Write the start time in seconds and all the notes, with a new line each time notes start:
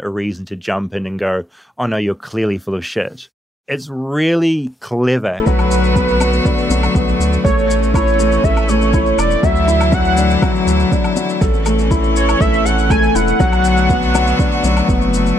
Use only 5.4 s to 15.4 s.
Already playing: A3
5.45 B1 D3 F#3 B3 F#4 B4, kick, shaker
5.59 low woodblock, shaker
5.71 shaker
5.84 shaker
5.96 B3, kick, shaker
6.08 shaker
6.21 F#3, low woodblock, shaker
6.33 shaker
6.45 D4, kick, shaker
6.58 shaker
6.70 B1 F#3, shaker
6.83 low woodblock, shaker
6.95 B1 B3, kick, shaker
7.08 shaker
7.20 D2, shaker
7.33 shaker
7.43 A1 E3 A3 C#4 C#5, kick, shaker
7.59 shaker
7.71 shaker
7.83 shaker
7.94 E4 C#5, kick, low woodblock, shaker
8.07 shaker
8.19 A3, shaker
8.32 shaker
8.44 A1 A4 E5, kick, shaker
8.57 low woodblock, shaker
8.69 A3 C#5, shaker
8.82 shaker
8.94 E4, kick, shaker
9.06 shaker
9.18 E1 D5, low woodblock, shaker
9.31 shaker
9.41 D2 D3 E3 F#3 E4 E5, kick, shaker
9.56 shaker
9.68 E4, shaker
9.81 low woodblock, shaker
9.92 F#3 F#5, kick, shaker
10.05 shaker
10.17 D4, shaker
10.30 shaker
10.42 F#3, kick, low woodblock, shaker
10.56 shaker
10.67 D2, shaker
10.80 shaker
10.92 D4, kick, shaker
11.04 low woodblock, shaker
11.16 F#3, shaker
11.29 shaker
11.41 A1 E3 C#4 A4, kick, shaker
11.54 shaker
11.66 A3, low woodblock, shaker
11.79 shaker
11.91 E4, kick, shaker
12.04 shaker
12.16 C#5, shaker
12.29 low woodblock, shaker
12.40 A1 A3 E5, kick, shaker
12.54 shaker
12.65 A4 F#5, shaker
12.79 shaker
12.90 A3 G#5, kick, low woodblock, shaker
13.03 shaker
13.15 E1 E4 F#5, shaker
13.28 shaker
13.38 B1 D3 F#3 A3 B3 F#4, kick, shaker
13.53 low woodblock, shaker
13.64 shaker
13.77 shaker
13.90 B3, kick, shaker
14.02 shaker
14.15 F#3, low woodblock, shaker
14.27 shaker
14.39 D4, kick, shaker
14.52 shaker
14.64 B1 F#3, shaker
14.77 low woodblock, shaker
14.89 F#1 B3, kick, shaker
15.02 shaker
15.14 shaker
15.26 shaker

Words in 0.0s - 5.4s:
a reason to jump in and go, oh no, you're clearly full of shit. It's really clever